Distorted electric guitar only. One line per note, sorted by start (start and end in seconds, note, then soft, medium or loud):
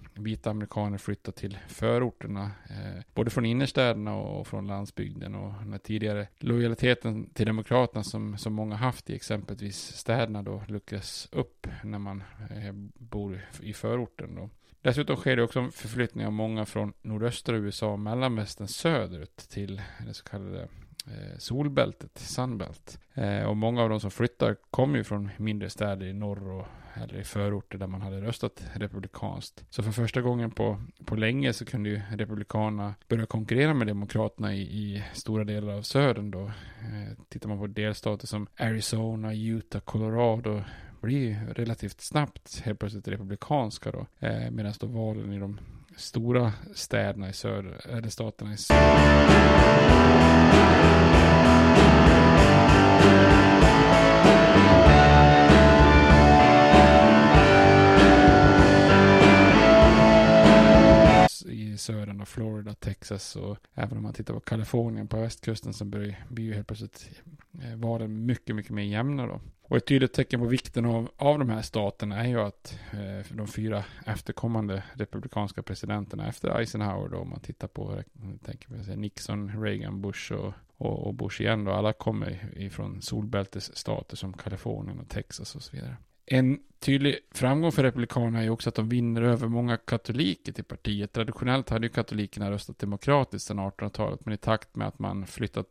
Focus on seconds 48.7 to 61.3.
48.70 48.95 D3 medium
48.70 48.96 A3 medium
48.70 48.97 D4 medium
48.70 48.97 F#4 medium
48.96 49.26 D3 medium
48.96 49.28 A3 medium
48.96 49.28 D4 medium
48.96 49.28 F#4 medium
49.28 49.59 D3 medium
49.28 49.59 A3 medium
49.28 49.60 D4 medium
49.28 49.60 F#4 loud
49.60 49.88 D3 medium
49.60 49.88 A3 medium
49.60 49.89 D4 medium
49.60 49.89 F#4 medium
49.90 50.21 E2 medium
49.90 50.22 B2 medium
49.90 50.22 E3 medium
49.90 50.23 G3 medium
49.90 50.24 B3 loud
49.90 50.24 G4 loud
50.22 50.51 E2 medium
50.22 50.52 B2 medium
50.22 50.52 E3 medium
50.22 50.54 G3 medium
50.22 50.54 B3 medium
50.22 50.54 G4 medium
50.53 50.82 E2 medium
50.53 50.82 B2 medium
50.53 50.83 E3 medium
50.53 50.84 G3 medium
50.53 50.84 B3 medium
50.53 50.85 G4 medium
50.83 51.13 E2 medium
50.83 51.14 B2 medium
50.83 51.14 E3 medium
50.83 51.15 G3 medium
50.83 51.15 B3 medium
50.83 51.15 G4 medium
51.14 51.45 E2 medium
51.14 51.45 B2 medium
51.14 51.46 E3 medium
51.14 51.46 G3 medium
51.14 51.46 B3 medium
51.14 51.47 G4 medium
51.46 51.76 E2 medium
51.46 51.76 B2 medium
51.46 51.78 E3 medium
51.46 51.77 G3 medium
51.46 51.78 B3 medium
51.46 51.79 G4 medium
51.77 52.07 E2 medium
51.77 52.08 B2 medium
51.77 52.08 E3 medium
51.77 52.08 G3 medium
51.77 52.09 B3 medium
51.77 52.10 G4 loud
52.08 52.37 E2 medium
52.08 52.37 B2 medium
52.08 52.37 E3 medium
52.08 52.37 G3 medium
52.08 52.38 B3 medium
52.08 52.38 G4 medium
52.39 52.69 G2 medium
52.39 52.69 D3 medium
52.39 52.70 G3 medium
52.39 52.71 B3 medium
52.39 52.71 D4 medium
52.39 52.71 G4 medium
52.70 53.01 G2 medium
52.70 53.01 D3 medium
52.70 53.02 G3 medium
52.70 53.03 B3 medium
52.70 53.03 D4 medium
52.70 53.04 G4 medium
53.02 53.31 G2 medium
53.02 53.32 D3 medium
53.02 53.32 G3 medium
53.02 53.33 B3 medium
53.02 53.33 D4 medium
53.02 53.34 G4 medium
53.32 53.61 G2 medium
53.32 53.61 D3 medium
53.32 53.62 G3 medium
53.32 53.62 B3 medium
53.32 53.62 D4 medium
53.32 53.62 G4 medium
53.63 53.93 A2 medium
53.63 53.94 E3 medium
53.63 53.94 A3 medium
53.63 53.95 C#4 medium
53.63 53.95 A4 medium
53.94 54.24 A2 medium
53.94 54.25 E3 medium
53.94 54.26 A3 medium
53.94 54.26 C#4 medium
53.94 54.27 A4 medium
54.25 54.55 A2 medium
54.25 54.56 E3 medium
54.25 54.57 A3 medium
54.25 54.57 C#4 medium
54.25 54.58 A4 loud
54.56 54.85 A2 medium
54.56 54.86 E3 medium
54.56 54.86 A3 medium
54.56 54.86 C#4 medium
54.56 54.86 A4 medium
54.87 56.09 D3 medium
54.87 56.10 D4 medium
54.87 56.10 F#4 medium
54.91 56.13 A4 medium
56.11 57.33 D3 medium
56.11 57.33 D4 medium
56.11 57.34 F#4 medium
56.11 57.38 A4 medium
57.35 58.57 G3 medium
57.35 58.58 B3 medium
57.35 58.57 D4 medium
57.35 58.59 B4 medium
58.59 59.49 G3 medium
58.59 59.51 B3 medium
58.59 59.50 D4 medium
58.59 59.51 B4 medium
59.52 60.73 A2 medium
59.52 60.77 A3 medium
59.52 60.74 C#4 medium
59.52 60.74 E4 medium
59.52 60.74 A4 medium
60.75 61.28 A3 medium
60.75 61.28 C#4 medium
60.75 61.28 E4 medium
60.75 61.28 A4 medium
60.79 61.28 A2 medium